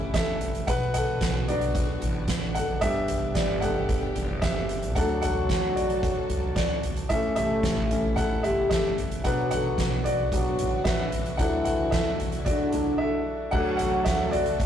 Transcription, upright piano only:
0.00 0.70 E3 medium
0.00 0.69 A3 soft
0.00 0.69 C#4 medium
0.00 0.70 G4 medium
0.00 0.16 A4 medium
0.00 0.69 B4 medium
0.00 0.14 E5 loud
0.00 0.67 F#5 loud
0.00 0.69 G5 loud
0.14 0.65 A4 medium
0.14 0.64 E5 medium
0.67 0.93 B4 medium
0.67 0.92 F#5 loud
0.94 1.45 A4 medium
0.94 1.44 F#5 loud
1.48 2.24 F#3 soft
1.48 2.25 B3 soft
1.48 2.25 D4 medium
1.48 2.52 F#4 medium
1.48 2.58 D5 medium
2.55 2.81 A4 medium
2.55 2.82 F#5 loud
2.81 3.60 G3 medium
2.81 3.60 B3 medium
2.81 3.61 D4 medium
2.81 3.33 G4 medium
2.81 3.37 E5 loud
3.34 3.61 G4 medium
3.34 3.60 D5 medium
3.61 3.86 G3 soft
3.61 3.86 B3 soft
3.61 3.86 D4 soft
3.61 4.39 A4 medium
3.61 4.44 F#5 loud
4.41 4.93 G4 medium
4.41 4.92 E5 medium
4.95 5.32 F#3 medium
4.95 5.32 A3 medium
4.95 5.32 D4 medium
4.95 5.22 A4 medium
4.95 5.20 F#5 loud
5.22 5.73 A4 medium
5.22 5.72 F#5 loud
5.75 6.53 F#4 medium
5.75 6.52 D5 medium
6.55 7.07 F#4 medium
6.55 7.06 D5 medium
7.09 7.89 E3 medium
7.09 7.89 A3 medium
7.09 7.89 C#4 medium
7.09 7.36 A4 medium
7.09 7.34 E5 medium
7.36 8.14 G4 medium
7.36 8.13 E5 medium
7.90 8.15 E3 soft
7.90 8.15 A3 soft
7.90 8.15 C#4 medium
8.16 8.43 A4 medium
8.16 8.41 F#5 loud
8.43 8.70 G4 medium
8.43 8.68 E5 medium
8.69 9.21 A4 medium
8.69 9.25 E5 medium
9.24 10.01 F#3 medium
9.24 10.01 B3 medium
9.24 10.02 D4 medium
9.24 9.50 B4 medium
9.24 9.49 F#5 loud
9.51 10.02 A4 medium
9.51 10.06 F#5 loud
10.04 10.82 F#4 medium
10.04 10.87 D5 medium
10.33 10.56 F#3 medium
10.33 10.57 B3 soft
10.33 10.57 D4 medium
10.84 11.36 B4 medium
10.84 11.40 E5 medium
11.37 12.72 F#3 medium
11.37 12.72 D4 medium
11.37 12.73 E4 medium
11.37 11.64 A4 medium
11.37 11.63 F#5 loud
11.64 11.91 A4 medium
11.64 11.90 F#5 medium
11.91 12.43 A4 medium
11.91 12.47 E5 medium
12.45 13.23 F#4 medium
12.45 13.22 D5 medium
12.73 12.97 F#3 soft
12.73 12.97 D4 soft
12.73 12.98 E4 medium
12.98 13.50 A4 medium
12.98 13.54 E5 medium
13.51 14.65 F#3 medium
13.51 14.65 A3 medium
13.51 14.65 D4 medium
13.51 13.78 A4 medium
13.51 13.76 F#5 loud
13.77 14.05 A4 medium
13.77 14.06 F#5 medium
14.04 14.32 A4 medium
14.04 14.33 E5 medium
14.31 14.65 F#4 medium
14.31 14.65 D5 loud

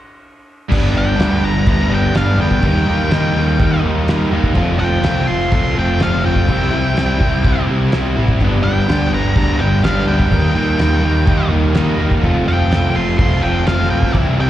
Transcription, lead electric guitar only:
0.98 1.43 G5 loud
1.45 1.67 A#5 medium
1.69 1.91 A#5 medium
1.94 2.16 G5 medium
2.17 2.39 F5 medium
2.41 3.80 G5 loud
4.80 5.26 G5 loud
5.27 5.51 C6 medium
5.53 5.75 C6 medium
5.79 6.00 G5 medium
6.03 6.25 F5 loud
6.26 7.65 G5 loud
8.64 9.10 G5 loud
9.14 9.36 A#5 medium
9.37 9.60 A#5 medium
9.59 9.83 G5 medium
9.84 10.07 F5 medium
10.08 11.48 G5 loud
12.48 12.94 G5 loud
12.96 13.17 C6 medium
13.18 13.42 C6 medium
13.43 13.66 G5 loud
13.67 13.90 F5 loud
13.90 14.14 G5 loud
14.41 14.50 G5 loud

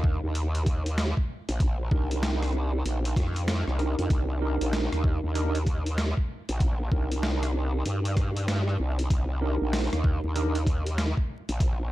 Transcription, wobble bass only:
0.00 0.21 D#2 medium
0.24 1.14 D#2 loud
1.49 1.90 A#1 loud
1.91 2.83 C2 loud
2.85 3.15 A#1 loud
3.16 3.64 F2 loud
3.68 3.96 C2 loud
3.99 4.09 F2 loud
4.10 4.58 C2 loud
4.61 4.89 A#1 loud
4.92 5.21 D#2 loud
5.24 6.14 D#2 loud
6.49 6.90 A#1 loud
6.92 7.84 C2 loud
7.86 8.77 G2 loud
8.80 9.09 C2 loud
9.10 9.58 C2 loud
9.62 9.90 A#1 medium
9.93 10.21 D#2 loud
10.24 11.15 D#2 loud
11.49 11.90 A#1 medium

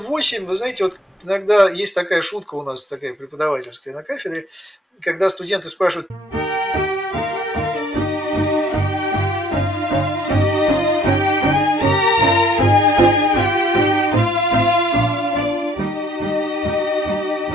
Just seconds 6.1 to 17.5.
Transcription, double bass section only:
6.32 6.40 D#2 medium
6.74 6.82 D#2 medium
7.14 7.22 D#2 medium
7.55 7.63 D#2 medium
7.95 8.03 G1 medium
8.35 8.43 G1 medium
8.74 8.82 G1 medium
9.14 9.22 G1 medium
9.54 9.62 G1 medium
9.92 10.00 G1 medium
10.31 10.39 G1 medium
10.68 10.76 G1 medium
11.05 11.13 G1 medium
11.44 11.52 G1 medium
11.82 11.90 G1 medium
12.20 12.28 G1 medium
12.59 12.67 G#1 medium
12.98 13.06 G#1 medium
13.35 13.43 G#1 medium
13.75 13.83 G#1 medium
14.13 14.21 A1 medium
14.53 14.61 A1 medium
14.94 15.02 A#1 medium
15.35 15.43 A#1 medium
15.77 15.85 D#2 medium
16.20 16.28 D#2 medium
16.64 16.72 D#2 medium
17.05 17.13 D#2 medium
17.47 17.55 D#2 medium

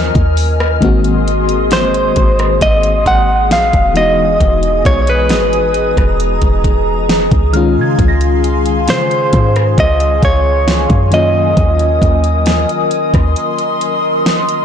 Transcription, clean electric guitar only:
1.73 2.62 C5 medium
2.62 3.07 D#5 loud
3.07 3.52 F#5 loud
3.52 3.97 F5 loud
3.97 4.86 D#5 loud
4.86 5.01 C#5 medium
5.02 5.08 C#5 medium
5.10 7.51 B4 medium
8.90 9.79 C5 medium
9.80 10.24 D#5 loud
10.25 11.13 C#5 loud
11.14 14.22 D#5 loud

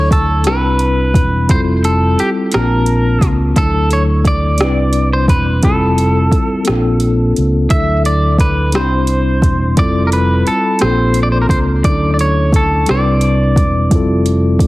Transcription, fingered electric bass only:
0.00 0.48 D2 medium
0.48 1.12 C2 medium
1.15 1.46 E1 medium
1.50 2.15 F1 medium
2.20 muted fingered electric bass stroke soft
2.55 3.19 A#1 medium
3.22 3.53 C#2 medium
3.57 4.62 D2 loud
4.62 5.26 C2 medium
5.29 5.60 E1 medium
5.64 6.28 F1 medium
6.32 muted fingered electric bass stroke soft
6.69 7.33 A#1 medium
7.38 7.68 C#2 medium
7.71 8.76 D2 medium
8.76 9.40 C2 medium
9.43 9.74 E1 medium
9.78 10.42 F1 medium
10.48 muted fingered electric bass stroke soft
10.82 11.46 A#1 medium
11.50 11.81 C#2 medium
11.85 12.84 D2 medium
12.90 13.53 C2 medium
13.57 13.88 E1 medium
13.92 14.56 F1 medium
14.60 muted fingered electric bass stroke soft

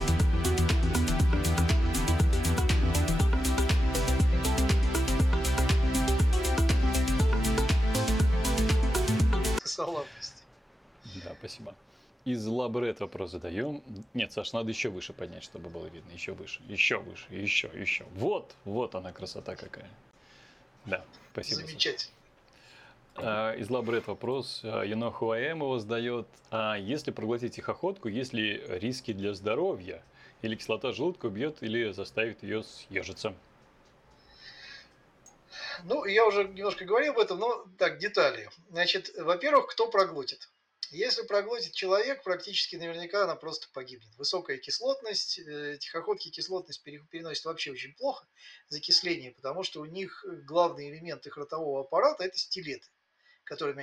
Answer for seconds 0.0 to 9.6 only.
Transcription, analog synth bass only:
0.08 0.15 E2 medium
0.33 0.40 E2 medium
0.45 0.53 E2 loud
0.58 0.65 E2 medium
0.83 0.90 E2 medium
0.95 1.03 E2 loud
1.08 1.15 E1 medium
1.33 1.40 E2 medium
1.45 1.53 E2 loud
1.58 1.65 E2 medium
1.83 1.90 E2 medium
1.95 2.03 E1 loud
2.08 2.15 E2 medium
2.33 2.40 E2 medium
2.45 2.53 E2 loud
2.58 2.65 E2 medium
2.83 2.90 E2 medium
2.95 3.03 E2 loud
3.08 3.15 E1 medium
3.33 3.40 C2 medium
3.45 3.53 C2 loud
3.58 3.65 C2 medium
3.83 3.90 C2 medium
3.95 4.03 G1 loud
4.08 4.15 C2 medium
4.33 4.40 C2 medium
4.45 4.53 C2 loud
4.58 4.65 C2 medium
4.83 4.90 C2 medium
4.95 5.03 C2 loud
5.08 5.15 G1 medium
5.33 5.40 C2 medium
5.45 5.53 C2 loud
5.58 5.65 C2 medium
5.83 5.90 C2 medium
5.95 6.03 G1 loud
6.08 6.15 C2 medium
6.33 6.40 C2 medium
6.45 6.53 C2 loud
6.58 6.65 C2 medium
6.83 6.90 C2 medium
6.95 7.03 C2 loud
7.08 7.15 G1 medium
7.33 7.40 A1 medium
7.45 7.53 A1 loud
7.58 7.65 A1 medium
7.83 7.90 A1 medium
7.95 8.03 A2 loud
8.08 8.15 A1 medium
8.33 8.40 A1 medium
8.45 8.53 A1 loud
8.58 8.65 A1 medium
8.83 8.90 A1 medium
8.95 9.03 A1 loud
9.08 9.15 A2 medium
9.33 9.40 A1 medium
9.45 9.53 A1 loud

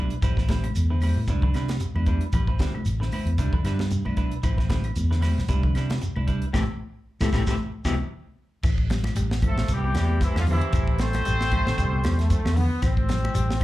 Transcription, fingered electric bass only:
0.23 0.70 A1 medium
0.76 1.12 E2 medium
1.16 1.27 A2 medium
1.28 1.51 C2 medium
1.55 1.78 C3 medium
1.95 2.18 E2 medium
2.33 2.57 A1 medium
2.85 3.09 A1 medium
3.25 3.36 E2 medium
3.38 3.51 C2 medium
3.64 4.00 G2 medium
4.06 4.29 B1 medium
4.44 4.90 A1 medium
4.96 5.33 E2 medium
5.38 5.48 B1 medium
5.49 5.72 C2 medium
5.74 5.98 C3 medium
6.17 6.40 C2 medium
6.54 6.65 A1 medium
7.21 7.29 A1 medium
7.33 7.43 A1 medium
7.47 7.55 A1 medium
7.85 7.96 C2 medium
8.63 9.10 A1 medium
9.15 9.52 A1 medium
9.56 9.67 A1 loud
9.68 9.92 C2 loud
9.94 10.18 E2 medium
10.35 10.59 E2 medium
10.73 11.20 A1 medium
11.26 11.63 A1 medium
11.67 11.77 A1 medium
11.78 12.01 C2 loud
12.04 12.27 E2 medium
12.45 12.68 E2 medium
12.83 13.30 A1 medium
13.35 13.64 A1 medium

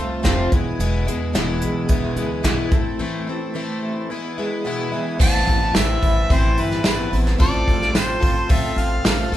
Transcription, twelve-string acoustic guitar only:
0.00 0.23 F3 medium
0.00 0.22 A3 soft
0.00 0.22 C4 medium
0.00 0.23 F4 medium
0.23 0.51 F2 medium
0.23 0.51 C3 medium
0.23 0.52 F3 medium
0.23 0.51 A3 medium
0.23 0.52 C4 medium
0.23 0.52 F4 medium
0.53 0.79 E3 soft
0.53 0.79 G#3 medium
0.53 0.80 B3 medium
0.53 0.79 E4 medium
0.80 1.07 E2 medium
0.80 1.07 B2 medium
0.80 1.07 E3 medium
0.80 1.07 G#3 medium
0.80 1.07 B3 loud
0.80 1.06 E4 medium
1.07 1.34 E3 soft
1.07 1.34 G#3 medium
1.07 1.34 B3 medium
1.07 1.34 E4 medium
1.33 1.89 E2 medium
1.33 1.89 B2 medium
1.33 1.89 E3 medium
1.33 1.89 G#3 medium
1.33 1.89 B3 medium
1.33 1.91 E4 medium
1.89 2.17 E3 medium
1.89 2.17 G#3 medium
1.89 2.16 B3 medium
1.89 2.15 E4 medium
2.17 2.43 E3 soft
2.17 2.43 G#3 soft
2.17 2.44 B3 medium
2.17 2.44 E4 medium
2.43 2.72 E2 medium
2.43 2.72 B2 medium
2.43 2.72 E3 medium
2.43 2.72 G#3 medium
2.43 2.73 B3 medium
2.43 2.72 E4 loud
2.73 2.99 A3 soft
2.73 2.99 C4 medium
2.73 2.99 E4 medium
2.99 3.27 A2 medium
2.99 3.27 E3 medium
2.99 3.28 A3 medium
2.99 3.28 C4 medium
2.99 3.26 E4 medium
3.27 3.54 A3 medium
3.27 3.54 C4 medium
3.27 3.55 E4 medium
3.54 4.10 A2 medium
3.54 4.09 E3 medium
3.54 4.10 A3 medium
3.54 4.11 C4 medium
3.54 4.11 E4 medium
4.10 4.38 E3 medium
4.10 4.38 G#3 medium
4.10 4.38 B3 medium
4.10 4.37 E4 medium
4.38 4.65 E3 medium
4.38 4.65 G#3 medium
4.38 4.65 B3 medium
4.38 4.65 E4 medium
4.65 4.93 E2 medium
4.65 4.93 B2 medium
4.65 4.93 E3 medium
4.65 4.92 G#3 medium
4.65 4.92 B3 medium
4.65 4.91 E4 medium
4.92 5.18 E3 soft
4.92 5.19 G#3 soft
4.92 5.19 B3 medium
4.92 5.19 E4 medium
5.19 5.75 A2 medium
5.19 5.75 E3 medium
5.19 5.75 B3 medium
5.19 5.75 C4 medium
5.19 5.76 E4 loud
5.76 6.29 E3 medium
5.76 6.31 C4 medium
5.76 6.30 E4 medium
6.30 6.86 A2 medium
6.30 6.81 E3 medium
6.30 6.83 C4 medium
6.30 6.84 E4 medium
6.83 7.12 E3 medium
6.83 7.11 B3 medium
6.83 7.12 C4 medium
6.83 7.09 E4 medium
7.11 7.39 B3 soft
7.11 7.38 C4 soft
7.11 7.39 E4 medium
7.38 7.94 A2 medium
7.38 7.93 F3 medium
7.38 7.92 C4 medium
7.38 7.94 F4 medium
7.38 7.94 A4 loud
7.93 8.22 F3 soft
7.93 8.21 C4 medium
7.93 8.20 F4 medium
7.93 8.19 A4 medium
8.20 8.49 C4 soft
8.20 8.49 F4 soft
8.20 8.49 A4 soft
8.49 9.05 A2 medium
8.49 9.04 F3 medium
8.49 9.03 C4 medium
8.49 9.05 F4 medium
8.49 9.05 A4 medium
9.04 9.33 F3 medium
9.04 9.32 C4 medium
9.04 9.32 F4 medium
9.04 9.31 A4 medium
9.32 9.36 A4 medium

